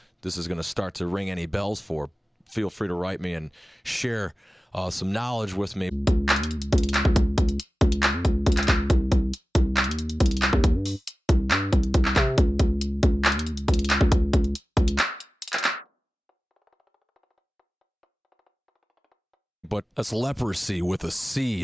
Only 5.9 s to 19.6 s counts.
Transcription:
Already playing: 808-style bass C#2
6.07 808-style bass C#2, kick, closed hi-hat
6.29 clap, closed hi-hat
6.36 808-style bass D#2, closed hi-hat
6.43 closed hi-hat
6.51 closed hi-hat
6.56 808-style bass C#2
6.62 closed hi-hat
6.72 808-style bass C#2, kick, closed hi-hat
6.78 closed hi-hat
6.83 closed hi-hat
6.89 closed hi-hat
6.94 clap, closed hi-hat
7.05 808-style bass C#2, kick
7.16 kick, closed hi-hat
7.38 808-style bass C#2, kick, closed hi-hat, open hi-hat
7.49 closed hi-hat
7.60 closed hi-hat
7.81 808-style bass C#2, kick, closed hi-hat
7.92 closed hi-hat
8.03 clap, closed hi-hat
8.14 808-style bass F2
8.25 808-style bass C#2, kick, closed hi-hat
8.46 808-style bass C#2, kick, closed hi-hat
8.52 closed hi-hat
8.57 clap, closed hi-hat
8.63 closed hi-hat
8.68 808-style bass C#2, kick, clap, closed hi-hat
8.90 808-style bass C2, kick, closed hi-hat
9.12 808-style bass C2, kick, closed hi-hat
9.34 closed hi-hat
9.55 808-style bass C2, kick, closed hi-hat
9.77 clap, closed hi-hat
9.84 808-style bass D#2, closed hi-hat
9.91 closed hi-hat
9.99 closed hi-hat
10.10 closed hi-hat
10.20 808-style bass C2, kick, closed hi-hat
10.26 closed hi-hat
10.31 closed hi-hat
10.37 closed hi-hat
10.42 clap, closed hi-hat
10.53 808-style bass D#2, kick
10.64 kick, closed hi-hat
10.75 808-style bass G2
10.86 open hi-hat
11.07 closed hi-hat
11.29 808-style bass C2, kick, closed hi-hat
11.51 808-style bass G2, clap, closed hi-hat
11.73 808-style bass C2, kick, closed hi-hat
11.83 closed hi-hat
11.94 808-style bass C2, kick, closed hi-hat
12.05 clap
12.16 808-style bass C3, kick, clap, closed hi-hat
12.38 808-style bass C#2, kick, closed hi-hat
12.59 808-style bass C#2, kick, closed hi-hat
12.81 closed hi-hat
13.03 808-style bass C#2, kick, closed hi-hat
13.25 clap, closed hi-hat
13.32 808-style bass D#2, closed hi-hat
13.39 closed hi-hat
13.47 closed hi-hat
13.52 808-style bass C#2
13.57 closed hi-hat
13.68 808-style bass C#2, kick, closed hi-hat
13.74 closed hi-hat
13.79 closed hi-hat
13.85 closed hi-hat
13.90 clap, closed hi-hat
14.01 808-style bass C#2, kick
14.12 808-style bass C#2, kick, closed hi-hat
14.33 808-style bass C#2, kick, closed hi-hat, open hi-hat
14.44 closed hi-hat
14.55 closed hi-hat
14.77 808-style bass C#2, kick, closed hi-hat
14.88 closed hi-hat
14.99 clap, closed hi-hat
15.20 closed hi-hat
15.42 closed hi-hat
15.48 closed hi-hat
15.53 clap, closed hi-hat
15.58 closed hi-hat
15.64 clap, closed hi-hat
15.86 closed hi-hat
16.29 closed hi-hat
16.51 closed hi-hat
16.56 closed hi-hat
16.62 closed hi-hat
16.67 closed hi-hat
16.73 closed hi-hat
16.80 closed hi-hat
16.87 closed hi-hat
16.94 closed hi-hat
17.02 closed hi-hat
17.09 closed hi-hat
17.16 closed hi-hat
17.23 closed hi-hat
17.31 closed hi-hat
17.38 closed hi-hat
17.59 closed hi-hat
17.81 closed hi-hat
18.03 closed hi-hat
18.25 closed hi-hat
18.32 closed hi-hat
18.39 closed hi-hat
18.46 closed hi-hat
18.68 closed hi-hat
18.75 closed hi-hat
18.83 closed hi-hat
18.90 closed hi-hat
18.97 closed hi-hat
19.04 closed hi-hat
19.12 closed hi-hat
19.33 closed hi-hat

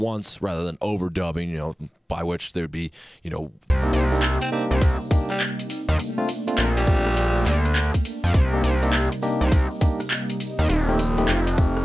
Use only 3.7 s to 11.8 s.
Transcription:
Already playing: analog synth bass C2, analog synth pad C3 G3 A#3 D#4
3.82 tine electric piano A#3 D4 D#4 G4, shaker
3.93 analog synth bass C2, closed hi-hat, shaker
4.12 tine electric piano A#3 D4 D#4 G4, shaker
4.23 clap, closed hi-hat, shaker
4.41 tenor saxophone C4, closed hi-hat, shaker
4.52 tine electric piano A#3 D4 D#4 G4, tenor saxophone C4, shaker
4.71 analog synth bass C2, shaker
4.82 kick, closed hi-hat, shaker
5.00 shaker
5.11 tine electric piano A#3 D4 D#4 G4, kick, closed hi-hat, shaker
5.29 tenor saxophone G3, cross-stick, closed hi-hat, shaker
5.40 clap, closed hi-hat, shaker
5.59 closed hi-hat, shaker
5.70 closed hi-hat, shaker
5.89 analog synth bass D#2, shaker
5.99 analog synth pad A3 D4, closed hi-hat, shaker
6.18 tine electric piano A3 C4 D4 F4, shaker
6.28 closed hi-hat, shaker
6.47 tine electric piano A3 C4 D4 F4, closed hi-hat, shaker
6.58 analog synth bass A#1, clap, closed hi-hat, shaker
6.77 tenor saxophone G3, closed hi-hat, shaker
6.87 tine electric piano A3 C4 D4 F4, kick, shaker
7.06 cross-stick, shaker
7.17 closed hi-hat, shaker
7.35 cross-stick, shaker
7.46 analog synth bass D2, clap, closed hi-hat, shaker
7.65 cross-stick, closed hi-hat, shaker
7.76 clap, closed hi-hat, shaker
7.94 kick, closed hi-hat, shaker
8.05 closed hi-hat, shaker
8.24 analog synth bass F2, shaker
8.34 analog synth bass C2, analog synth pad C3 G3 D#4, kick, closed hi-hat, shaker
8.53 tine electric piano A#3 D4 D#4 G4, shaker
8.64 analog synth bass C2, closed hi-hat, shaker
8.83 tine electric piano A#3 D4 D#4 G4, closed hi-hat, shaker
8.93 clap, closed hi-hat, shaker
9.12 closed hi-hat, shaker
9.22 tine electric piano A#3 D4 D#4 G4, shaker
9.41 analog synth bass C2, shaker
9.52 kick, closed hi-hat, shaker
9.70 shaker
9.81 tine electric piano A#3 D4 D#4 G4, kick, closed hi-hat, shaker
10.00 cross-stick, closed hi-hat, shaker
10.10 clap, closed hi-hat, shaker
10.29 closed hi-hat, shaker
10.40 closed hi-hat, shaker
10.59 analog synth bass D#2, shaker
10.69 analog synth bass D#1, analog synth pad F3 C4 A4, closed hi-hat, shaker
10.89 tine electric piano A3 C4 D#4 G4, shaker
10.99 closed hi-hat, shaker
11.17 tine electric piano A3 C4 D#4 G4, closed hi-hat, shaker
11.28 analog synth bass F1, clap, closed hi-hat, shaker
11.47 closed hi-hat, shaker
11.58 tine electric piano A3 C4 D#4 G4, kick, shaker
11.77 cross-stick, shaker

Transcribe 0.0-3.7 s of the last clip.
once rather than overdubbing. You know, by which there'd be you know